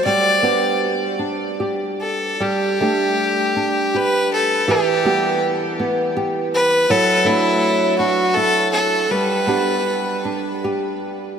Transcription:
X:1
M:3/4
L:1/8
Q:1/4=80
K:G
V:1 name="Fiddle"
d2 z3 A | G4 B A | G2 z3 B | A E2 F A A |
B4 z2 |]
V:2 name="Nylon-string guitar"
[G,G] [B,DG]2 D G2 | [G,G] [A,DG]2 D G2 | [E,G] [G,B,G]2 B, G2 | [F,E] [A,DE]2 D E2 |
[G,G] [B,DG]2 D G2 |]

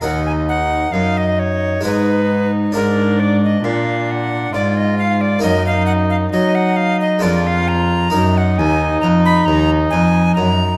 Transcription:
X:1
M:3/4
L:1/16
Q:1/4=67
K:Ebm
V:1 name="Recorder"
g a g2 f e d2 c3 z | B2 =d e f2 g2 d e f d | e f g f e g f e =d f b2- | b g a2 b c' b2 a2 b2 |]
V:2 name="Violin"
E4 E4 E4 | =D4 D4 F4 | E4 E4 F4 | E12 |]
V:3 name="Harpsichord"
[EB]8 [A,EA]4 | [=DB]12 | [B,EB]8 [A,=DB]4 | [EB]12 |]
V:4 name="Harpsichord" clef=bass
E,,4 G,,4 A,,4 | A,,4 B,,4 A,,4 | G,,4 G,4 F,,4 | G,,2 E,,2 F,,2 E,,2 F,,2 G,,2 |]
V:5 name="Cello" clef=bass
E,,4 G,,4 A,,4 | A,,4 B,,4 A,,4 | G,,4 G,4 F,,4 | G,,2 E,,2 F,,2 E,,2 F,,2 G,,2 |]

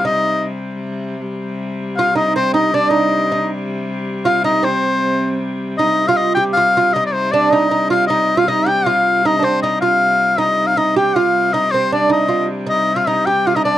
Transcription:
X:1
M:6/8
L:1/16
Q:3/8=104
K:Cm
V:1 name="Shawm"
e4- e/2 z6 z3/2 | z8 f2 e2 | c2 e2 d2 e6 | z8 f2 e2 |
c8 z4 | e3 f e2 g2 f4 | e3/2 d/2 c2 d2 e4 f2 | e3 f e2 g2 f4 |
e2 c2 e2 f6 | e3 f e2 g2 f4 | e2 c2 d2 e4 z2 | e3 f e2 g2 f e d2 |]
V:2 name="Lute"
E4- E/2 z6 z3/2 | z8 F2 E2 | C2 E2 D2 E4 E2 | z8 F2 E2 |
C8 z4 | E3 F3 G2 F2 F2 | E4 D2 E2 E2 F2 | E3 F E2 G2 F4 |
E3/2 D/2 C2 E2 F6 | E4 E2 G2 F4 | E2 C2 D2 E2 F2 z2 | E3 F E2 G2 F E D2 |]
V:3 name="Hurdy-gurdy" clef=bass
[C,G,]12 | [C,G,]12- | [C,G,]12- | [C,G,]12- |
[C,G,]12 | [C,G,]12- | [C,G,]12- | [C,G,]12- |
[C,G,]12 | [C,G,]12- | [C,G,]12- | [C,G,]12 |]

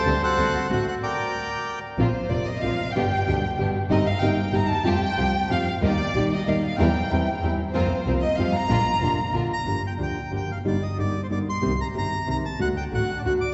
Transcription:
X:1
M:3/4
L:1/16
Q:1/4=187
K:Gm
V:1 name="Bandoneon"
[ca]2 [Ac^f]6 f2 f2 | [Bdg]8- [Bdg]2 z2 | [K:Bb] z12 | z12 |
z12 | z12 | z12 | z12 |
z12 | z8 z2 b2- | [K:Gm] b2 g2 g4 g2 f2 | d2 e2 d3 c d2 c'2- |
c'2 b2 b4 b2 a2 | ^f2 g2 f3 d f2 d'2 |]
V:2 name="Violin section"
A2 ^F6 F2 F2 | z12 | [K:Bb] c4 d2 e2 f4 | g8 z4 |
e2 f2 g4 b2 a2 | g8 f3 z | d6 e2 f2 f2 | g8 z4 |
c4 z2 e2 f2 b2- | b8 z4 | [K:Gm] z12 | z12 |
z12 | z4 ^F3 D F2 d2 |]
V:3 name="String section"
[CDG]2 z2 [CD^F]2 z2 [CDF]2 z2 | z12 | [K:Bb] [B,CF]2 z2 [B,CF]2 z2 [B,CF]2 z2 | [=B,DG]2 z2 [B,DG]2 z2 [B,DG]2 z2 |
[CEB]2 z2 [CEB]2 z2 [CEB]2 z2 | [A,FG]2 z2 [A,FG]2 z2 [A,FG]2 z2 | [B,EG]2 z2 [B,EG]2 z2 [B,EG]2 z2 | [C=EB]2 z2 [CEB]2 z2 [CEB]2 z2 |
[CFB]2 z2 [CFB]2 z2 [A,FG]2 z2 | [B,DF]2 z2 [B,DF]2 z2 [B,DF]2 z2 | [K:Gm] z12 | z12 |
z12 | z12 |]
V:4 name="Nylon-string guitar"
[D,G,C]2 z2 [D,A,C^F]2 z2 [D,A,CF]2 z2 | z12 | [K:Bb] [F,B,CF]2 z2 [F,B,CF]2 z2 [F,B,CF]2 z2 | [=B,,D,G,=B,G]2 z2 [B,,D,G,B,G]2 z2 [B,,D,G,B,G]2 z2 |
[C,G,B,EG]2 z2 [C,G,B,EG]2 z2 [C,G,B,EG]2 z2 | [F,G,CF]2 z2 [F,G,CF]2 z2 [F,G,CF]2 z2 | [E,G,B,EG]2 z2 [E,G,B,EG]2 z2 [E,G,B,EG]2 z2 | [=E,G,C=E]2 z2 [E,G,CE]2 z2 [E,G,CE]2 z2 |
[F,B,CF]2 z2 [F,B,CF]2 z2 [F,G,CF]2 z2 | [D,B,DF]2 z2 [D,B,DF]2 z2 [D,B,DF]2 z2 | [K:Gm] [D,F,B,DG]2 z2 [D,F,B,DG]2 z2 [D,F,B,DG]2 z2 | [D,G,B,EG]2 z2 [D,G,B,EG]2 z2 [D,G,B,EG]2 z2 |
[C,E,B,CG]2 z2 [C,E,B,CG]2 z2 [C,E,B,CG]2 z2 | [D,A,D^F]2 z2 [D,A,DF]2 z2 [D,A,DF]2 z2 |]
V:5 name="Double bass" clef=bass
D,,2 z2 D,,2 z2 A,,,2 z2 | z12 | [K:Bb] B,,,2 z2 F,,,2 z2 B,,,2 F,,,2 | G,,,2 z2 D,,2 z2 G,,,2 z2 |
G,,,2 z2 G,,,2 z2 G,,,2 E,,2 | F,,2 z2 C,,2 z2 F,,2 z2 | E,,2 z2 B,,,2 z2 E,,2 z2 | =E,,2 z2 E,,2 z2 E,,2 _E,,2 |
F,,2 z2 C,,2 z2 F,,2 z2 | B,,,2 z2 F,,,2 z2 B,,,2 z2 | [K:Gm] G,,,2 z2 D,,2 z2 G,,,2 F,,,2 | G,,,2 z2 G,,,2 z2 G,,,2 B,,,2 |
C,,2 z2 G,,,2 z2 C,,2 C,,2 | D,,2 z2 A,,,2 z2 D,,2 z2 |]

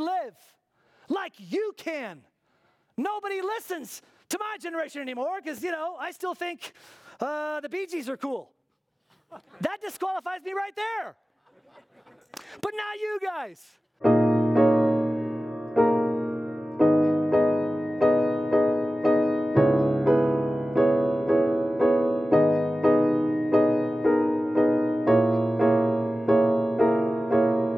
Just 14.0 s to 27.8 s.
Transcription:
X:1
M:4/4
L:1/16
Q:1/4=87
K:G#m
V:1 name="Upright piano"
[A,DGd]3 [A,DGc]6 z [A,DGA]4- [A,DGA] z | [B,DGd]3 [B,DGd]4 [B,DGd]3 [B,DGd]3 [B,DGd]3 | [B,EGc]3 [B,EGB]4 [B,EGc]3 [B,EGc]3 [B,EGc]3 | [B,DGd]3 [B,DGd]4 [B,DGd]3 [B,DGA]3 [B,DGd]3 |
[A,EGc]3 [A,EGc]4 [A,EGc]3 [A,EGA]3 [A,EGc]3 |]
V:2 name="Upright piano" clef=bass
A,,16 | [G,,D,]16 | [C,,G,,]16 | [G,,D,]16 |
A,,16 |]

